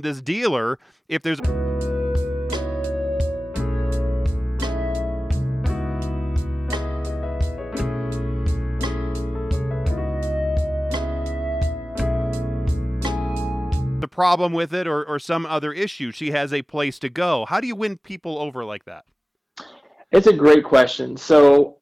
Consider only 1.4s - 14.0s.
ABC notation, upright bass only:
X:1
M:6/8
L:1/8
Q:3/8=57
K:C#m
V:1 name="Upright bass" clef=bass
C,,4- C,, ^A,,, | B,,,4- B,,, ^B,,, | C,,4- C,, ^A,,, | B,,,4- B,,, ^B,,, |
C,,4- C,, ^A,,, | B,,,4- B,,, ^B,,, |]